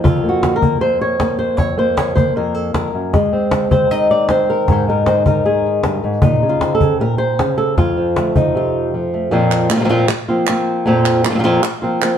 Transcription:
0.00 0.23 F3 medium
0.00 0.24 A#3 soft
0.00 0.55 F4 medium
0.05 0.80 F2 medium
0.05 cajon bass medium
0.24 0.62 A#3 soft
0.24 cajon slap soft
0.29 0.55 F#4 medium
0.43 cajon slap medium
0.56 0.81 A#4 medium
0.62 1.19 A#3 medium
0.62 cajon bass medium
0.81 1.57 F2 medium
0.81 1.01 C5 medium
1.01 1.38 C#5 medium
1.20 1.56 A#3 medium
1.20 cajon slap medium
1.39 1.57 C5 medium
1.39 cajon slap soft
1.57 2.35 F2 medium
1.57 1.77 C#5 medium
1.57 cajon bass medium
1.57 cajon slap soft
1.78 2.16 A#3 soft
1.78 1.97 C5 medium
1.78 cajon slap soft
1.97 2.15 C#5 medium
1.97 cajon slap medium
2.15 3.11 A#3 soft
2.15 2.35 C5 medium
2.15 cajon bass medium
2.36 2.73 F2 medium
2.36 2.54 A#4 medium
2.54 2.74 A4 medium
2.74 2.94 F2 soft
2.74 3.14 A#4 medium
2.74 cajon slap medium
2.94 3.13 F#2 soft
2.94 cajon slap soft
3.13 4.66 G#3 medium
3.13 cajon bass medium
3.13 cajon slap soft
3.33 3.71 C4 soft
3.33 cajon slap soft
3.51 cajon slap medium
3.71 4.29 C4 medium
3.71 3.91 C5 medium
3.71 cajon bass medium
3.91 4.66 D#3 medium
3.91 4.10 D#5 medium
4.11 4.30 D5 medium
4.29 4.88 C4 medium
4.29 4.68 C5 medium
4.29 cajon slap medium
4.49 4.88 A#4 medium
4.49 cajon slap soft
4.68 5.84 G#2 medium
4.68 4.89 C5 medium
4.68 cajon bass medium
4.68 cajon slap soft
4.87 5.26 D#3 medium
4.87 5.06 A#4 medium
4.87 cajon slap soft
5.06 5.26 C5 medium
5.06 cajon slap medium
5.26 5.44 D#3 medium
5.26 5.45 A#4 medium
5.26 cajon bass medium
5.45 6.20 D#3 medium
5.45 6.23 G#4 medium
5.66 6.21 D#4 soft
5.83 6.03 G2 medium
5.83 cajon slap medium
6.03 6.23 G#2 medium
6.03 cajon slap soft
6.22 6.42 A#2 medium
6.22 6.87 D#4 medium
6.22 cajon bass medium
6.42 6.80 C#3 medium
6.42 cajon slap soft
6.49 6.74 F4 medium
6.61 8.17 C4 soft
6.61 cajon slap medium
6.75 7.00 A4 medium
6.81 7.00 C#3 medium
6.81 cajon bass medium
7.00 7.39 A#2 medium
7.00 7.18 A#4 medium
7.18 7.57 C5 medium
7.39 7.76 C#3 soft
7.39 cajon slap medium
7.58 7.77 A4 medium
7.78 9.30 F2 medium
7.78 8.55 F4 medium
7.78 cajon bass medium
7.78 cajon slap soft
7.97 8.35 F3 medium
8.16 9.13 A3 soft
8.16 cajon slap medium
8.36 8.93 F3 medium
8.36 8.94 D#4 medium
8.36 cajon bass medium
8.55 8.93 C3 medium
8.55 9.32 F4 medium
8.94 9.30 F3 medium
9.14 9.30 A3 soft
9.31 9.69 F2 medium
9.31 9.69 A#2 medium
9.31 9.70 F3 medium
9.31 9.70 A#3 medium
9.31 9.70 C4 medium
9.31 9.69 F4 medium
9.51 clap medium
9.70 9.75 F3 soft
9.70 9.75 A#3 soft
9.70 9.76 C4 medium
9.70 9.76 F4 medium
9.70 clap medium
9.76 9.79 A#2 medium
9.76 9.79 F3 medium
9.76 9.79 A#3 soft
9.76 9.80 C4 medium
9.76 9.80 F4 medium
9.80 9.83 A#2 medium
9.80 9.84 F3 medium
9.80 9.84 A#3 medium
9.80 9.84 C4 medium
9.80 9.84 F4 medium
9.85 9.88 A#2 medium
9.85 9.88 F3 medium
9.85 9.89 A#3 medium
9.85 9.89 C4 medium
9.85 9.89 F4 medium
9.89 10.07 F2 medium
9.89 10.07 A#2 medium
9.89 10.07 F3 medium
9.89 10.07 A#3 medium
9.89 10.07 C4 medium
9.89 10.08 F4 medium
10.08 muted nylon-string guitar stroke medium
10.08 clap medium
10.28 10.47 F3 soft
10.28 10.47 A#3 soft
10.28 10.47 C4 medium
10.28 10.47 F4 medium
10.47 10.85 F3 medium
10.47 10.86 A#3 medium
10.47 10.86 C4 medium
10.47 10.86 F4 medium
10.47 clap medium
10.86 11.24 F2 medium
10.86 11.24 A#2 medium
10.86 11.24 F3 medium
10.86 11.24 A#3 medium
10.86 11.24 C4 medium
10.86 11.23 F4 medium
11.05 clap medium
11.24 11.29 F3 soft
11.24 11.29 A#3 medium
11.24 11.30 C4 medium
11.24 11.30 F4 medium
11.24 clap medium
11.30 11.33 A#2 soft
11.30 11.34 F3 medium
11.30 11.34 A#3 medium
11.30 11.34 C4 medium
11.30 11.34 F4 medium
11.34 11.37 A#2 medium
11.34 11.38 F3 medium
11.34 11.38 A#3 medium
11.34 11.39 C4 medium
11.34 11.39 F4 medium
11.39 11.43 A#2 medium
11.39 11.42 F3 medium
11.39 11.43 A#3 medium
11.39 11.43 C4 medium
11.39 11.44 F4 medium
11.44 11.61 F2 medium
11.44 11.62 A#2 medium
11.44 11.62 F3 medium
11.44 11.62 A#3 medium
11.44 11.62 C4 medium
11.44 11.63 F4 medium
11.63 muted nylon-string guitar stroke medium
11.63 clap medium
11.82 12.01 F3 soft
11.82 12.01 A#3 soft
11.82 12.01 C4 medium
11.82 12.01 F4 medium
12.02 12.18 F3 medium
12.02 12.18 A#3 medium
12.02 12.18 C4 medium
12.02 12.18 F4 medium
12.02 clap medium

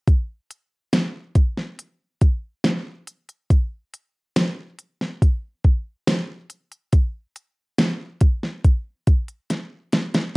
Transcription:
0.07 kick medium
0.07 closed hi-hat medium
0.51 closed hi-hat medium
0.93 snare medium
0.93 closed hi-hat medium
1.35 kick medium
1.35 closed hi-hat medium
1.57 snare soft
1.79 closed hi-hat medium
2.21 kick medium
2.21 closed hi-hat medium
2.64 snare medium
2.64 closed hi-hat medium
3.07 closed hi-hat medium
3.29 closed hi-hat soft
3.50 kick medium
3.50 closed hi-hat medium
3.94 closed hi-hat medium
4.36 snare medium
4.36 closed hi-hat medium
4.79 closed hi-hat medium
5.01 snare soft
5.22 kick medium
5.22 closed hi-hat medium
5.64 kick medium
5.64 closed hi-hat medium
6.07 snare medium
6.07 closed hi-hat medium
6.50 closed hi-hat medium
6.72 closed hi-hat soft
6.93 kick medium
6.93 closed hi-hat medium
7.36 closed hi-hat medium
7.78 snare loud
7.78 closed hi-hat medium
8.21 kick medium
8.21 closed hi-hat medium
8.43 snare soft
8.64 kick medium
8.64 closed hi-hat medium
9.07 kick medium
9.07 closed hi-hat medium
9.28 closed hi-hat soft
9.50 snare soft
9.50 closed hi-hat medium
9.92 snare medium
9.92 closed hi-hat medium
10.14 snare medium
10.14 closed hi-hat soft

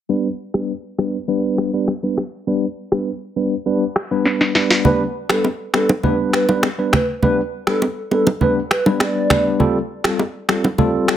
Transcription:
0.09 0.27 G3 medium
0.09 0.27 B3 medium
0.09 0.27 D4 medium
0.09 0.27 B4 medium
0.54 0.71 G3 medium
0.54 0.71 B3 medium
0.54 0.71 D4 medium
0.54 0.71 B4 medium
0.54 finger snap medium
0.54 cross-stick loud
0.98 1.16 G3 medium
0.98 1.16 B3 medium
0.98 1.16 D4 medium
0.98 1.16 B4 medium
0.98 finger snap medium
0.98 cross-stick medium
1.28 1.70 G3 medium
1.28 1.70 B3 medium
1.28 1.70 D4 medium
1.28 1.70 B4 loud
1.58 finger snap medium
1.58 cross-stick medium
1.73 1.90 G3 medium
1.73 1.90 B3 medium
1.73 1.90 D4 medium
1.73 1.90 B4 medium
1.88 finger snap medium
1.88 cross-stick medium
2.03 2.19 G3 medium
2.03 2.19 B3 medium
2.03 2.20 D4 medium
2.03 2.20 B4 medium
2.18 finger snap medium
2.18 cross-stick medium
2.47 2.64 G3 medium
2.47 2.65 B3 medium
2.47 2.65 D4 medium
2.47 2.65 B4 medium
2.92 3.09 G3 medium
2.92 3.09 B3 medium
2.92 3.09 D4 medium
2.92 3.09 B4 medium
2.92 finger snap medium
2.92 cross-stick loud
3.36 3.54 G3 medium
3.36 3.54 B3 medium
3.36 3.54 D4 medium
3.36 3.54 B4 medium
3.66 3.83 G3 medium
3.66 3.83 B3 medium
3.66 3.83 D4 medium
3.66 3.84 B4 loud
3.96 finger snap medium
3.96 cross-stick medium
4.11 4.52 G3 medium
4.11 4.52 B3 medium
4.11 4.52 D4 medium
4.11 4.52 B4 medium
4.25 snare medium
4.41 snare medium
4.55 4.82 G3 medium
4.55 4.82 B3 medium
4.55 4.83 D4 medium
4.55 4.83 B4 medium
4.55 snare medium
4.71 snare medium
4.85 5.02 G3 medium
4.85 5.02 B3 medium
4.85 5.02 D4 medium
4.85 5.02 B4 loud
4.85 4.99 B4 loud
4.85 low conga medium
5.29 5.46 G3 medium
5.29 5.46 B3 medium
5.29 5.46 D4 medium
5.29 5.43 A4 medium
5.29 5.46 B4 medium
5.29 finger snap medium
5.29 cross-stick loud
5.44 high bongo medium
5.74 5.91 G3 medium
5.74 5.91 B3 medium
5.74 5.91 D4 medium
5.74 5.88 A4 medium
5.74 5.92 B4 medium
5.74 finger snap medium
5.74 cross-stick medium
5.74 high bongo medium
5.89 high bongo medium
5.89 low bongo medium
6.03 6.45 G3 medium
6.03 6.45 B3 medium
6.03 6.45 D4 medium
6.03 6.45 B4 loud
6.03 6.17 B4 medium
6.03 low conga medium
6.33 6.47 B4 medium
6.33 finger snap medium
6.33 cross-stick medium
6.49 6.65 G3 medium
6.49 6.65 B3 medium
6.49 6.65 D4 medium
6.49 6.65 B4 medium
6.49 low bongo medium
6.63 finger snap medium
6.63 cross-stick medium
6.63 high bongo medium
6.78 6.95 G3 medium
6.78 6.95 B3 medium
6.78 6.95 D4 medium
6.78 6.95 B4 medium
6.93 7.07 B4 medium
6.93 finger snap medium
6.93 cross-stick medium
6.93 low conga medium
7.22 7.40 G3 medium
7.22 7.40 B3 medium
7.22 7.40 D4 medium
7.22 7.40 B4 medium
7.22 7.36 B4 loud
7.22 low conga medium
7.67 7.84 G3 medium
7.67 7.84 B3 medium
7.67 7.84 D4 medium
7.67 7.80 A4 medium
7.67 7.84 B4 medium
7.67 finger snap medium
7.67 cross-stick loud
7.82 high bongo medium
8.11 8.29 G3 medium
8.11 8.29 B3 medium
8.11 8.29 D4 medium
8.11 8.25 A4 medium
8.11 8.29 B4 medium
8.11 high bongo medium
8.27 high bongo medium
8.27 low bongo medium
8.41 8.58 G3 medium
8.41 8.58 B3 medium
8.41 8.59 D4 medium
8.41 8.59 B4 medium
8.41 8.55 B4 medium
8.41 low conga medium
8.71 8.84 B4 medium
8.71 finger snap medium
8.71 cross-stick medium
8.86 9.27 G3 medium
8.86 9.27 B3 medium
8.86 9.27 D4 medium
8.86 9.27 B4 medium
8.86 low bongo medium
9.00 9.44 D5 medium
9.00 finger snap medium
9.00 cross-stick medium
9.00 high bongo medium
9.30 9.58 G3 medium
9.30 9.58 B3 medium
9.30 9.58 D4 medium
9.30 9.58 B4 medium
9.30 finger snap medium
9.30 cross-stick medium
9.30 low conga medium
9.59 9.77 G3 medium
9.59 9.77 C4 medium
9.59 9.77 F4 medium
9.59 9.77 A4 loud
9.59 low conga medium
10.04 10.21 G3 medium
10.04 10.21 C4 medium
10.04 10.21 F4 medium
10.04 10.22 A4 medium
10.04 finger snap medium
10.04 cross-stick loud
10.19 high bongo medium
10.49 10.66 G3 medium
10.49 10.66 C4 medium
10.49 10.66 F4 medium
10.49 10.67 A4 medium
10.49 finger snap medium
10.49 cross-stick medium
10.49 high bongo medium
10.64 high bongo medium
10.64 low bongo medium
10.78 11.16 G3 medium
10.78 11.16 C4 medium
10.78 11.16 F4 medium
10.78 11.16 A4 loud
10.78 low conga medium
11.08 finger snap medium
11.08 cross-stick medium

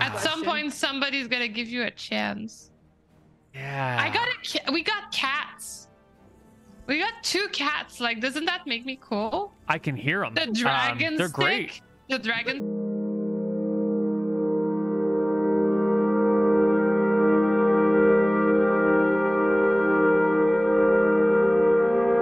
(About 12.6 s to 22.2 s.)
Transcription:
12.60 21.04 F1 medium
12.60 22.22 F3 medium
12.60 21.07 G#3 medium
12.60 21.07 D#4 medium
12.60 22.22 G4 medium
12.60 22.22 A#4 medium
21.07 22.22 G1 medium
21.17 22.22 A#3 medium
21.98 22.22 D4 medium

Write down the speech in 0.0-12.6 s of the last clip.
At some point, somebody's gonna give you a chance. yeah. I got a ca- we got cats. We got two cats. Like, doesn't that make me cool? I can hear them. The um, dragon they're stick. great. The dragon